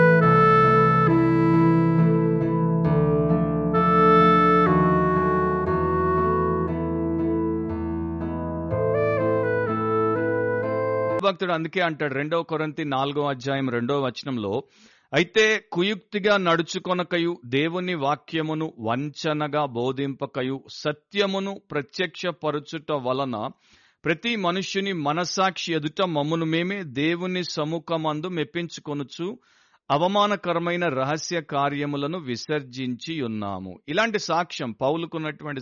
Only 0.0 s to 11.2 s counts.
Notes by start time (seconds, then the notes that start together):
Already playing: A1 E3 A3 E4 B4
0.21 C2 A4
0.64 E3 A3
0.69 E4
1.08 E3 A3 E4
1.53 E3 A3 E4
1.98 E3 A3 E4
2.41 E3 A3 E4
2.84 D2
3.29 F3 A3 D4
3.74 F3 A3 D4 A4
4.20 F3 A3 D4
4.66 D#2 F#4
5.15 F#3 A3 C4
5.66 E2 F#4
6.16 A3 B3 E4
6.67 A3 B3 E4
7.18 A3 B3 E4
7.69 E2
8.20 G#3 B3 E4
8.70 A2 C5
8.94 D5
9.18 A3 C4 E4 C5
9.44 B4
9.67 A3 C4 E4 A4
10.15 A3 C4 E4 B4
10.63 A3 C4 E4 C5
11.09 A3 C4 E4